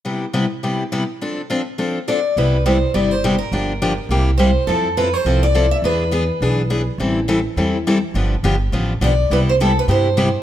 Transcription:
X:1
M:4/4
L:1/8
Q:"Swing" 1/4=208
K:C
V:1 name="Steel-string acoustic guitar"
z8 | z6 d2 | B2 c2 d c2 _B- | _B4- B z c2 |
A2 B c2 d2 e | B6- B z | z8 | z6 d2 |
B c A B c4 |]
V:2 name="Steel-string acoustic guitar"
[C,G,B,EG] z [C,G,B,EG] z [C,G,B,EG] z [C,G,B,EG] z | [F,CDA] z [F,CDA] z [F,CDA] z [F,CDA] z | [C,G,B,EG] z [C,G,B,EG] z [C,G,B,EG] z [C,G,B,EG] z | [D,F,_B,DG] z [D,F,B,DG] z [C,G,B,EG] z [C,G,B,EG] z |
[F,CEA] z [F,CEA] z [F,CEA] z [F,CEA] z | [E,B,D^G] z [E,B,DG] z [E,B,DG] z [E,B,DG] z | [E,G,CEA] z [E,G,CEA] z [E,G,CEA] z [E,G,CEA] z | [D,F,B,DG] z [D,F,B,DG] z [D,F,B,DG] z [D,F,B,DG] z |
[C,G,B,EG] z [C,G,B,EG] z [C,G,B,EG] z [C,G,B,EG] z |]
V:3 name="Upright bass" clef=bass
z8 | z8 | C,,4 G,,,4 | G,,,4 C,,4 |
F,,4 C,,4 | E,,4 B,,,4 | A,,,4 E,,4 | G,,,2 G,,,2 A,,,2 B,,,2 |
C,,4 G,,4 |]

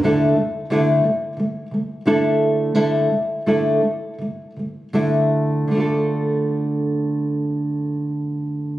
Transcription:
X:1
M:4/4
L:1/8
Q:"Swing 16ths" 1/4=82
K:Dm
V:1 name="Nylon-string guitar"
[D,A,DEA] [D,A,] [D,A,DEA] [D,A,] [D,A,] [D,A,] [D,A,DEA]2 | [D,A,DEA] [D,A,] [D,A,DEA] [D,A,] [D,A,] [D,A,] [D,A,DEA]2 | [D,A,DFA]8 |]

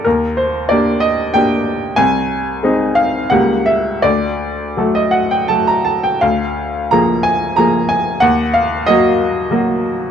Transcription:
X:1
M:3/4
L:1/16
Q:1/4=91
K:Dphr
V:1 name="Upright piano"
B2 c2 d2 e2 g4 | _a6 f2 ^f2 =e2 | d4- d e ^f g a b a g | [K:Ebm] f4 b2 a2 b2 a2 |
g2 f2 e6 z2 |]
V:2 name="Upright piano"
E,,4 [B,DG]4 [B,DG]4 | C,,4 [_A,CE]4 [^C,,G,^A,G]4 | D,,4 [^F,A,A]4 [F,A,A]4 | [K:Ebm] =D,,4 [F,B,A]4 [F,B,A]4 |
E,,4 [G,B,G]4 [G,B,G]4 |]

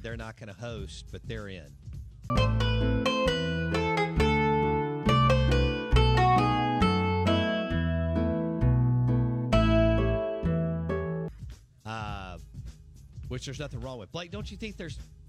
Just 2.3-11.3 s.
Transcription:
X:1
M:2/4
L:1/16
Q:1/4=67
K:Ephr
V:1 name="Bouzouki"
c B2 c B2 A ^G | A4 d c B2 | A ^F ^G2 A2 E2- | E6 z2 |
E8 |]
V:2 name="Nylon-string guitar"
A,2 [CEA]2 E,2 [EAc]2 | D,2 [DE^F]2 A,2 [DEF]2 | B,,2 [A,B,^D]2 ^F,2 [A,B,^d]2 | E,2 [A,B,E]2 B,,2 [A,B,E]2 |
A,2 [GA^c]2 E,2 [GAc]2 |]
V:3 name="Upright bass" clef=bass
A,,,4 E,,4 | D,,4 C,,4 | B,,,4 ^F,,4 | E,,4 B,,,4 |
A,,,4 E,,4 |]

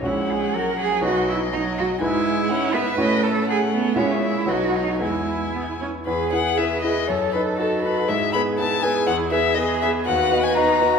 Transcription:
X:1
M:2/4
L:1/16
Q:1/4=120
K:B
V:1 name="Violin"
f8 | d8 | [K:E] g4 f2 e2 | d2 c2 f4 |
e4 d4 | g6 z2 | B2 f2 e2 d2 | c2 B2 A2 B2 |
e2 b2 a2 g2 | f2 e2 d2 e2 | [K:B] f3 g a4 |]
V:2 name="Cello"
E2 G2 A2 G2 | F2 E2 D2 F2 | [K:E] E6 B2- | B2 A2 G2 B,2 |
C2 E2 F2 D2 | E6 z2 | G4 B4 | A4 F4 |
E4 E4- | E4 G4 | [K:B] F4 D2 F2 |]
V:3 name="Grand piano"
[A,,,CFc]8 | [B,,,DFB]8 | [K:E] [G,,EGB]8 | [A,,CFc]8 |
[^A,,EFc]4 [B,,,DFB]4 | [E,,EGB]8 | E,,2 [EGB]2 [EGB]2 [EGB]2 | F,,2 [DAB]2 [DAB]2 [DAB]2 |
G,,2 [B,GB]2 [B,GB]2 [B,GB]2 | E,,2 [B,GB]2 [B,GB]2 [B,GB]2 | [K:B] D,,2 [B,Fd]2 [B,Fd]2 [B,Fd]2 |]
V:4 name="Viola"
G,4 F,4- | F,4 F,4 | [K:E] G,4 C2 B,2 | A,8 |
G,4 F,4 | G,4 B,2 C2 | G8 | A8 |
G8- | G8 | [K:B] B8 |]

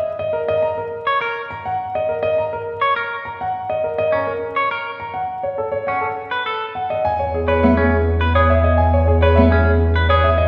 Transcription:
X:1
M:3/4
L:1/16
Q:1/4=103
K:D#phr
V:1 name="Grand piano"
z d A d a A z4 a f | z d A d a A z4 a f | z d A d a A z4 a f | z c =A c f A z4 f d |
[K:E] g c G c e G z3 c e d | g c G c e G z3 c e d |]
V:2 name="Clean electric guitar"
z6 z c A z3 | z6 z c A z3 | z4 C z2 c A z3 | z4 C z2 B =A z3 |
[K:E] z3 B z C z2 B G z2 | z3 B z C z2 B G z2 |]
V:3 name="Cello"
z12 | z12 | z12 | z12 |
[K:E] z4 B, z6 z | z4 B, z6 z |]
V:4 name="Double bass section" clef=bass
z12 | z12 | z12 | z12 |
[K:E] E,,12- | E,,12 |]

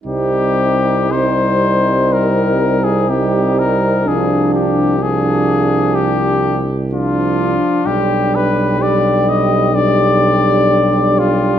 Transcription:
X:1
M:4/4
L:1/16
Q:1/4=63
K:Cm
V:1 name="Cornet"
G4 c4 B3 A G2 B2 | A2 G2 A4 G3 z F4 | G2 =B2 d2 e2 d6 F2 |]
V:2 name="Flugelhorn"
E4 E8 E4 | D4 D6 z2 D4 | G4 G4 G8 |]
V:3 name="Euphonium"
C4 C8 C4 | D4 D6 z2 D4 | D4 D4 D8 |]
V:4 name="Trombone" clef=bass
G,4 G,8 G,4 | F,4 F,6 z2 F,4 | G,4 G,4 G,8 |]
V:5 name="Tuba" clef=bass
C,,16 | C,,12- C,,2 z2 | =B,,,16 |]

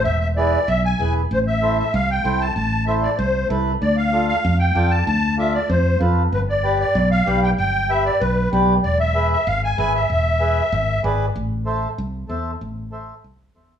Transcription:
X:1
M:4/4
L:1/8
Q:1/4=191
K:Ephr
V:1 name="Accordion"
e e d2 e ^g2 z | [K:Am] c e2 e f g2 a | a2 e d c2 z2 | d f2 f2 g2 a |
a2 e d c2 z2 | B d2 d2 f2 g | g2 e d B2 z2 | d e2 e f ^g g e |
e6 z2 | z8 | z8 |]
V:2 name="Accordion"
z2 [E^GB] z3 [EGB] z | [K:Am] z2 [EAc] z3 [EAc] z | z2 [EAc] z3 [EAB] z | z2 [FAd] z3 [FAd] z |
z2 [FAd] z3 [FAB] z | z2 [GBd] z3 [GBd] z | z2 [GBe] z3 [GBd] z | z2 [^GBe] z3 [GBe] z |
z2 [^GBe] z3 [GBd] z | z2 [Ace] z3 [Ace] z | z2 [Ace] z3 [Ace] z |]
V:3 name="Fingered electric bass" clef=bass
E,,,4 B,,,2 E,,,2 | [K:Am] A,,,4 C,,2 C,,2 | A,,,4 C,,2 C,,2 | D,,4 F,,2 F,,2 |
D,,4 F,,2 F,,2 | G,,,4 B,,,2 B,,,2 | G,,,4 B,,,2 B,,,2 | E,,,4 ^G,,,2 G,,,2 |
E,,,4 ^G,,,2 G,,,2 | A,,,4 C,,2 E,,2 | A,,,4 C,,2 E,,2 |]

